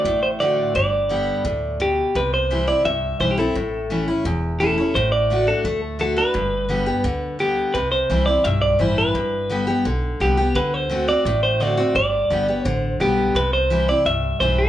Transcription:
Already playing: clean electric guitar D5
0.05 upright bass A1, steel-string acoustic guitar A2
0.23 clean electric guitar C5
0.40 steel-string acoustic guitar D3 A3 C4 F#4, clean electric guitar D5
0.75 upright bass G1, steel-string acoustic guitar G2, clean electric guitar D5
1.09 steel-string acoustic guitar D3 G3 B3 G4
1.45 upright bass D2, steel-string acoustic guitar A2
1.80 steel-string acoustic guitar B2, clean electric guitar G4
2.15 upright bass C2, steel-string acoustic guitar C3, clean electric guitar B4
2.34 clean electric guitar C5
2.51 steel-string acoustic guitar E3 G3 C4 E4
2.67 steel-string acoustic guitar C4 E4, clean electric guitar D5
2.85 upright bass C2, steel-string acoustic guitar G2, clean electric guitar E5
3.20 upright bass B1, steel-string acoustic guitar E3 G3 C4 E4, clean electric guitar C5
3.31 clean electric guitar G4
3.38 steel-string acoustic guitar C4 E4, clean electric guitar A4
3.55 upright bass A1, steel-string acoustic guitar A2
3.90 steel-string acoustic guitar E3 A3 C#4 E4
4.08 steel-string acoustic guitar C#4 E4
4.25 upright bass E1, steel-string acoustic guitar E2
4.60 steel-string acoustic guitar E3 A3 C#4 E4, clean electric guitar A4
4.78 steel-string acoustic guitar C#4 E4
4.95 upright bass A1, steel-string acoustic guitar A2, clean electric guitar C5
5.12 clean electric guitar D5
5.30 steel-string acoustic guitar D3 A3 D4 F#4
5.47 steel-string acoustic guitar D4 F#4, clean electric guitar A4
5.64 upright bass D2, steel-string acoustic guitar A3
5.99 steel-string acoustic guitar D3 A3 D4 F#4, clean electric guitar A4
6.17 steel-string acoustic guitar D4 F#4, clean electric guitar B4
6.34 upright bass G1, steel-string acoustic guitar G2
6.69 steel-string acoustic guitar D3 G3 B3 G4
6.86 steel-string acoustic guitar B3 G4
7.04 upright bass D2, steel-string acoustic guitar D3
7.39 steel-string acoustic guitar D3 G3 B3 G4, clean electric guitar G4
7.74 upright bass C2, steel-string acoustic guitar C3, clean electric guitar B4
7.92 clean electric guitar C5
8.10 upright bass C2, steel-string acoustic guitar E3 G3 C4 E4
8.26 steel-string acoustic guitar C4 E4, clean electric guitar D5
8.44 upright bass B1, steel-string acoustic guitar G2, clean electric guitar E5
8.62 clean electric guitar D5
8.79 upright bass A1, steel-string acoustic guitar E3 G3 C4 E4, clean electric guitar C5
8.98 clean electric guitar B4
9.14 upright bass G1, steel-string acoustic guitar G2
9.50 steel-string acoustic guitar D3 G3 B3 G4
9.67 steel-string acoustic guitar B3 G4
9.85 upright bass B1, steel-string acoustic guitar D3
10.20 upright bass C2, steel-string acoustic guitar D3 G3 B3 G4, clean electric guitar G4
10.37 steel-string acoustic guitar B3 G4
10.55 upright bass D2, steel-string acoustic guitar D3, clean electric guitar B4
10.74 clean electric guitar C5
10.90 steel-string acoustic guitar D3 A3 C4 F#4
11.08 steel-string acoustic guitar C4 F#4, clean electric guitar D5
11.25 upright bass A1, steel-string acoustic guitar A2
11.43 clean electric guitar C5
11.60 steel-string acoustic guitar D3 A3 C4 F#4, clean electric guitar D5
11.77 steel-string acoustic guitar C4 F#4
11.95 upright bass G1, steel-string acoustic guitar G2, clean electric guitar D5
12.30 upright bass G1, steel-string acoustic guitar D3 G3 B3 G4
12.48 steel-string acoustic guitar B3 G4
12.65 upright bass A1, steel-string acoustic guitar D3, clean electric guitar C5
13.00 upright bass B1, steel-string acoustic guitar D3 G3 B3 G4, clean electric guitar G4
13.35 upright bass C2, steel-string acoustic guitar C3, clean electric guitar B4
13.53 clean electric guitar C5
13.70 steel-string acoustic guitar E3 G3 C4 E4
13.88 steel-string acoustic guitar C4 E4, clean electric guitar D5
14.05 upright bass C2, steel-string acoustic guitar G2, clean electric guitar E5
14.40 upright bass B1, steel-string acoustic guitar E3 G3 C4 E4, clean electric guitar C5
14.58 clean electric guitar A4

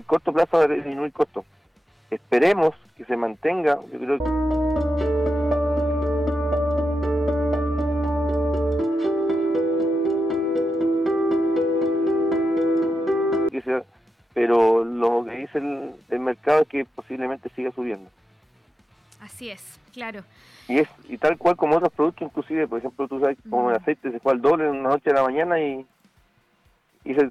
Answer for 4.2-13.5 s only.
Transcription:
Already playing: sub bass B1, felt piano D#4 B4 D#5
4.25 felt piano D#4
4.51 felt piano D#5
4.76 sub bass D2, felt piano D4
5.01 felt piano A4
5.26 felt piano D4
5.51 felt piano D5
5.77 felt piano D4
6.02 felt piano A4
6.27 felt piano D4
6.52 felt piano D5
6.78 felt piano D4
7.03 felt piano A4
7.28 felt piano D4
7.53 felt piano D5
7.78 felt piano D4
8.04 felt piano A5
8.29 felt piano A4
8.54 felt piano A4
8.79 felt piano E4
9.04 felt piano G4
9.29 felt piano E4
9.55 felt piano B4
9.80 felt piano E4
10.05 felt piano G4
10.30 felt piano E4
10.55 felt piano B4
10.81 felt piano E4
11.06 felt piano G4
11.31 felt piano E4
11.56 felt piano B4
11.81 felt piano E4
12.07 felt piano G4
12.32 felt piano E4
12.57 felt piano B4
12.82 felt piano E4
13.07 felt piano G4
13.32 felt piano E4

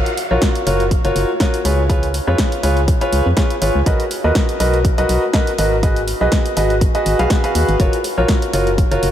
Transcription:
0.06 closed hi-hat
0.17 open hi-hat
0.31 fm bass A#1, grand piano F4 F#4 A#4 C#5
0.42 kick, snare, closed hi-hat
0.55 closed hi-hat
0.67 fm bass F#1, grand piano F4 F#4 A#4 C#5, open hi-hat
0.80 closed hi-hat
0.91 kick, closed hi-hat
1.05 fm bass F#1, grand piano F4 F#4 A#4 C#5, closed hi-hat
1.16 fm bass F#1, open hi-hat
1.40 grand piano F4 F#4 A#4 C#5, kick, snare, closed hi-hat
1.54 closed hi-hat
1.65 fm bass C#2, grand piano F4 G#4 B4 C#5, open hi-hat
1.89 grand piano F4 G#4 B4 C#5, kick, closed hi-hat
2.03 closed hi-hat
2.14 open hi-hat
2.27 fm bass F2, grand piano F4 G#4 B4 C#5
2.38 kick, snare, closed hi-hat
2.52 closed hi-hat
2.63 fm bass C#2, grand piano F4 G#4 B4 C#5, open hi-hat
2.77 closed hi-hat
2.88 kick, closed hi-hat
3.01 grand piano F4 G#4 B4 C#5, closed hi-hat
3.13 fm bass C#2, open hi-hat
3.26 fm bass F2
3.37 grand piano F4 G#4 B4 C#5, kick, snare, closed hi-hat
3.50 closed hi-hat
3.62 fm bass G#1, grand piano F4 G#4 B4 C#5, open hi-hat
3.75 fm bass C#2
3.86 fm bass B1, grand piano F#4 A#4 B4 D#5, kick, closed hi-hat
4.00 closed hi-hat
4.11 open hi-hat
4.24 fm bass D#2, grand piano F#4 A#4 B4 D#5
4.35 kick, snare, closed hi-hat
4.49 closed hi-hat
4.60 fm bass B1, grand piano F#4 A#4 B4 D#5, open hi-hat
4.74 closed hi-hat
4.85 kick, closed hi-hat
4.98 fm bass B1, grand piano F#4 A#4 B4 D#5, closed hi-hat
5.09 fm bass B1, open hi-hat
5.33 grand piano F#4 A#4 B4 D#5, kick, snare, closed hi-hat
5.47 closed hi-hat
5.58 fm bass G#1, grand piano F#4 A#4 B4 D#5, open hi-hat
5.83 grand piano F#4 G#4 B4 D#5, kick, closed hi-hat
5.96 closed hi-hat
6.08 open hi-hat
6.21 fm bass B1, grand piano F#4 G#4 B4 D#5
6.32 kick, snare, closed hi-hat
6.46 closed hi-hat
6.57 fm bass G#1, grand piano F#4 G#4 B4 D#5, open hi-hat
6.70 closed hi-hat
6.81 kick, closed hi-hat
6.95 grand piano F#4 G#4 B4 D#5, closed hi-hat
7.06 fm bass G#1, open hi-hat
7.19 fm bass B1, grand piano F#4 G#4 B4 F5, closed hi-hat
7.30 kick, snare, closed hi-hat
7.44 grand piano F#4 G#4 B4 F5, closed hi-hat
7.55 fm bass D#2, open hi-hat
7.69 fm bass G#1, closed hi-hat
7.80 fm bass F#1, grand piano F4 F#4 A#4 C#5, kick, closed hi-hat
7.93 closed hi-hat
8.04 open hi-hat
8.18 fm bass A#1, grand piano F4 F#4 A#4 C#5
8.28 kick, snare, closed hi-hat
8.42 closed hi-hat
8.53 fm bass F#1, grand piano F4 F#4 A#4 C#5, open hi-hat
8.67 closed hi-hat
8.78 kick, closed hi-hat
8.91 fm bass F#1, grand piano F4 F#4 A#4 C#5, closed hi-hat
9.03 fm bass F#1, open hi-hat

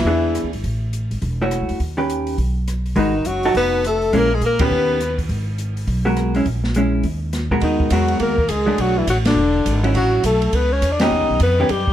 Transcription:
Already playing: tenor saxophone E3, alto saxophone E4
0.04 upright bass E2, hollow-body jazz guitar E3 B3 D4 G#4
0.35 cross-stick, closed hi-hat
0.44 upright bass D2
0.53 upright bass G#1, open hi-hat
0.64 upright bass A1, kick, open hi-hat
0.93 closed hi-hat
1.11 upright bass G#1, open hi-hat
1.22 upright bass E1, kick, open hi-hat
1.42 hollow-body jazz guitar A3 E4 F#4 C#5
1.51 cross-stick, closed hi-hat
1.61 upright bass C#2
1.69 upright bass E2, open hi-hat
1.80 upright bass D#2, kick, open hi-hat
1.97 hollow-body jazz guitar D#3 C#4 G4 B4
2.10 closed hi-hat
2.27 open hi-hat
2.38 upright bass B1, kick, open hi-hat
2.68 cross-stick, closed hi-hat
2.86 open hi-hat
2.96 upright bass G#1, tenor saxophone D#3, hollow-body jazz guitar G#3 D#4 F#4 B4, alto saxophone D#4, kick, open hi-hat
3.25 upright bass F#1, tenor saxophone F#3, alto saxophone F#4, closed hi-hat
3.43 hollow-body jazz guitar D#4 F#4 A4, open hi-hat
3.54 upright bass F1, tenor saxophone B3, alto saxophone B4, kick, open hi-hat
3.84 tenor saxophone A3, alto saxophone A4, cross-stick, closed hi-hat
4.02 open hi-hat
4.13 upright bass A#1, hollow-body jazz guitar G#3 C#4 E4, tenor saxophone A#3, kick, open hi-hat
4.18 alto saxophone A#4
4.34 tenor saxophone G#3, alto saxophone G#4
4.41 upright bass A#2, tenor saxophone A#3, closed hi-hat
4.46 alto saxophone A#4
4.59 hollow-body jazz guitar D#3 C#4 G4 B4, tenor saxophone B3, kick, ride
4.65 alto saxophone B4
4.71 upright bass D#2
5.01 cross-stick, closed hi-hat
5.18 kick, open hi-hat
5.29 upright bass G#1, kick, open hi-hat
5.58 closed hi-hat
5.77 open hi-hat
5.87 upright bass B1, kick, open hi-hat
6.05 hollow-body jazz guitar G#3 B3 F#4 A#4
6.17 cross-stick, closed hi-hat
6.35 hollow-body jazz guitar G#3 C#4 E4, open hi-hat
6.45 upright bass A#1, kick, open hi-hat
6.64 snare
6.74 hollow-body jazz guitar G#3 C#4 E4, closed hi-hat
7.03 upright bass D#2, kick, open hi-hat
7.33 cross-stick, snare, closed hi-hat
7.51 upright bass A#1, hollow-body jazz guitar G#3 B3 F#4 A#4, kick
7.61 upright bass D#2, tenor saxophone D#3, alto saxophone D#4, kick, ride
7.80 kick
7.90 upright bass E2, tenor saxophone F#3, hollow-body jazz guitar G#3 B3 F#4 A#4, alto saxophone F#4, kick, hi-hat pedal, ride
8.08 ride
8.19 upright bass D#2, tenor saxophone A#3, alto saxophone A#4, kick, ride
8.38 kick
8.48 upright bass C#2, tenor saxophone G#3, alto saxophone G#4, kick, hi-hat pedal, ride
8.66 hollow-body jazz guitar F#3 A3 D4
8.78 upright bass B1, tenor saxophone F#3, alto saxophone F#4, kick, ride
8.98 tenor saxophone E3, alto saxophone E4
9.07 upright bass A1, tenor saxophone F#3, alto saxophone F#4, kick, hi-hat pedal, ride
9.25 tenor saxophone D3, alto saxophone D4, snare, ride
9.36 upright bass E1
9.65 upright bass G#1, kick, hi-hat pedal, ride
9.84 hollow-body jazz guitar F#3 C#4 E4, ride
9.95 upright bass A1, tenor saxophone F#3, alto saxophone F#4, kick, ride
10.23 upright bass B1, tenor saxophone A3, alto saxophone A4, kick, hi-hat pedal, ride
10.42 ride
10.52 upright bass C#2, tenor saxophone B3, alto saxophone B4, kick, ride
10.73 tenor saxophone C#4, alto saxophone C#5
10.82 upright bass E2, kick, hi-hat pedal, ride
10.92 tenor saxophone D4, alto saxophone D5
10.99 hollow-body jazz guitar D#3 B3 C#4 G4, tenor saxophone D#4, alto saxophone D#5, snare, ride
11.11 upright bass D#2
11.21 upright bass C#2
11.30 upright bass B1
11.40 upright bass F2, tenor saxophone B3, alto saxophone B4, kick, hi-hat pedal, ride
11.60 hollow-body jazz guitar D#3 B3 C#4 G4
11.69 upright bass F#2, tenor saxophone G3, alto saxophone G4, kick, ride
11.88 kick

